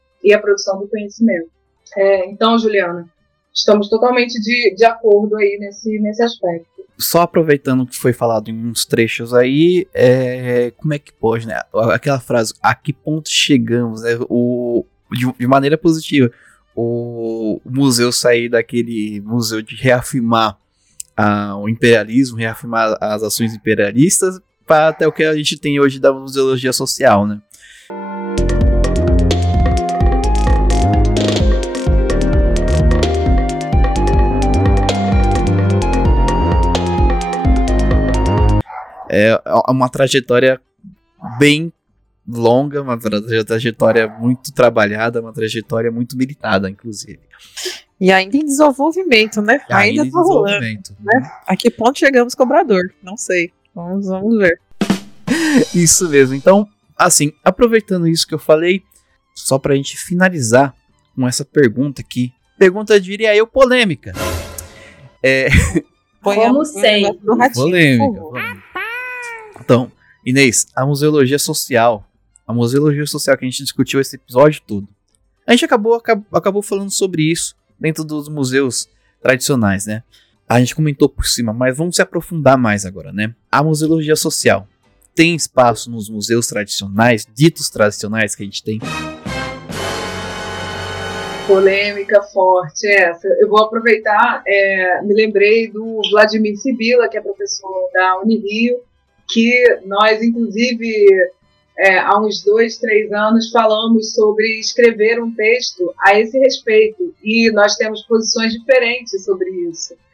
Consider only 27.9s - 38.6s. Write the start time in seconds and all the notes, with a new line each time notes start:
Already playing: G3 D4 F4 A#4
28.38 F1 F3 F4 D5, closed hi-hat
28.49 F4, cross-stick, closed hi-hat
28.61 C4, kick
28.73 F1 F4
28.84 G4 D#5, cross-stick, closed hi-hat
28.96 F2 F4, closed hi-hat
29.07 C4, kick, cross-stick
29.19 G#4, closed hi-hat
29.31 F4 F5, cross-stick, snare, closed hi-hat
29.42 F4, closed hi-hat
29.54 F1 F4, kick
29.60 kick
29.66 C4, kick, cross-stick
29.71 kick
29.77 F4, closed hi-hat
29.89 G4, cross-stick, closed hi-hat
29.95 cross-stick
30.00 F1 F4 G5, kick, cross-stick
30.06 cross-stick
30.12 C4, cross-stick
30.24 G#1 G#3 G#4 G#5, closed hi-hat
30.33 D#4 F4, closed hi-hat
30.38 closed hi-hat
30.41 closed hi-hat
30.44 F4, cross-stick, closed hi-hat
30.47 kick, cross-stick, closed hi-hat
30.53 cross-stick, closed hi-hat
30.56 G#1 F4, cross-stick, closed hi-hat
30.70 C4 F5, cross-stick, closed hi-hat
30.73 closed hi-hat
30.75 closed hi-hat
30.77 closed hi-hat
30.80 G#2 F4, closed hi-hat
30.82 closed hi-hat
30.93 G4, kick, cross-stick
31.05 F4 A#4 C5, closed hi-hat
31.17 C4 D#5, snare, closed hi-hat
31.21 snare
31.24 cross-stick, snare
31.28 G#4, snare, closed hi-hat
31.32 snare
31.36 G#1 F4, snare
31.40 C5, kick
31.52 F4, cross-stick
31.63 F4, closed hi-hat
31.75 C4, cross-stick, closed hi-hat
31.77 closed hi-hat
31.80 closed hi-hat
31.82 closed hi-hat
31.84 G#1 F4, kick, closed hi-hat
31.98 G4
32.10 D#1 D#3 F4 D5, cross-stick, closed hi-hat
32.21 C4, closed hi-hat
32.33 G4, kick, cross-stick
32.44 D#1 F4
32.56 F4 D#5, cross-stick, closed hi-hat
32.62 cross-stick
32.68 D#2 F4, cross-stick, closed hi-hat
32.70 closed hi-hat
32.73 cross-stick, closed hi-hat
32.75 closed hi-hat
32.77 C4, kick, closed hi-hat
32.91 F4 D5, cross-stick, closed hi-hat
32.95 cross-stick
32.99 G4 F5, cross-stick
33.03 cross-stick, snare, closed hi-hat
33.11 F4, cross-stick, closed hi-hat
33.26 D#1 C4, kick
33.38 G4, cross-stick
33.49 F4, closed hi-hat
33.61 F4, closed hi-hat
33.73 D#1 F4 G5, kick
33.84 C4, cross-stick
33.96 G1 G3 F4 G#5, closed hi-hat
34.07 G4, cross-stick, closed hi-hat
34.13 kick
34.19 F4 A#4, cross-stick
34.31 G1 C4 D4
34.42 G4 G5, closed hi-hat
34.54 G2 F4, closed hi-hat
34.65 F4, kick, cross-stick
34.73 F4, cross-stick, closed hi-hat
34.83 cross-stick
34.89 C4 F5, cross-stick, snare, closed hi-hat
34.95 cross-stick, closed hi-hat
35.00 F4, cross-stick
35.04 cross-stick
35.08 cross-stick
35.12 F5 G5, kick, cross-stick
35.16 cross-stick
35.20 F4, cross-stick, closed hi-hat
35.31 F1, cross-stick, closed hi-hat
35.35 F4, closed hi-hat
35.39 closed hi-hat
35.47 G2 F3, closed hi-hat
35.59 G4, cross-stick
35.70 C5, closed hi-hat
35.82 F1 F3 F4 G#5, closed hi-hat
35.93 C4, cross-stick, closed hi-hat
36.04 C4 F4 G#4 A#5, kick
36.17 F1 F4
36.28 F4, cross-stick, closed hi-hat
36.40 F2 C4
36.51 G#4, kick, cross-stick
36.63 F4, closed hi-hat
36.75 F4 G#5, cross-stick, snare
36.86 F4, closed hi-hat
36.98 F1 C4, kick
37.10 F4 G5, cross-stick
37.21 F4, closed hi-hat
37.33 F4, cross-stick, closed hi-hat
37.44 F1 C4 F5, kick
37.56 G#4, cross-stick, closed hi-hat
37.68 G#1 G#3 F4 D#5, closed hi-hat
37.75 D#4
37.79 F4, closed hi-hat
37.91 F4, kick, cross-stick
38.03 G#1 C4
38.09 cross-stick
38.14 F4 A#5, closed hi-hat
38.26 G#2 F4, closed hi-hat
38.38 kick, cross-stick
38.49 C4 A#4 C5, closed hi-hat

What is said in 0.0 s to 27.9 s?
e a produção do conhecimento. É, então, Juliana, estamos totalmente de, de acordo aí nesse, nesse aspecto. Só aproveitando que foi falado em uns trechos aí, é, como é que pode, né? Aquela frase, a que ponto chegamos, né? O, de, de maneira positiva, o, o, museu sair daquele museu de reafirmar a, o imperialismo, reafirmar as ações imperialistas, para até o que a gente tem hoje da museologia social, né?